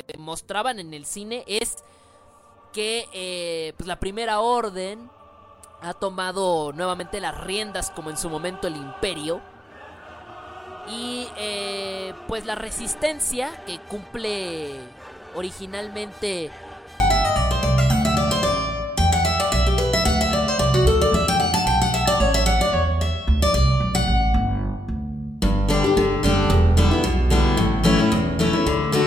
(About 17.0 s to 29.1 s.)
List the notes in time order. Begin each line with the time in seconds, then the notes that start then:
Already playing: G1
17.10 E5
17.24 D#5
17.36 B1 D5
17.51 C5
17.63 C2 D5
17.78 E5
17.90 D2 F#5
18.05 E5
18.17 D5
18.31 C5
18.43 A1 D5
18.97 E2 G5
19.12 F#5
19.25 E5
19.40 D5
19.52 B1 E5
19.66 G4
19.78 B4
19.93 E5
20.05 D2 F#5
20.21 E5
20.33 D5
20.48 C5
20.58 C2 D5
20.74 F#4
20.85 D2 A4
21.01 D5
21.12 E2 E5
21.28 G5
21.40 F#5
21.54 A5
21.65 B1 G5
21.82 F#5
21.94 E5
22.07 D5
22.20 A1 C#5
22.34 E5
22.46 F#5
22.61 D5
22.73 E2 C#5
23.01 E5
23.27 D2
23.42 D5
23.54 C2 D5
23.80 B1
23.95 F#5
24.07 A1
24.34 G1
24.88 D2
25.42 G1 G2
25.68 D3 G3 D4 G4
25.84 D4 G4
25.96 G1 D3
26.23 F#1 D3 G3 D4 G4
26.50 E1 E2
26.77 D3 G3 B3 E4
26.91 B3 E4
27.04 B1 B2
27.30 D3 G3 B3 E4
27.57 A1 A2
27.83 E3 A3 C#4 E4
27.99 C#4 E4
28.12 E1 E2
28.39 E3 A3 C#4 E4
28.53 C#4 E4
28.66 D2 D3
28.92 D3 A3 D4 F#4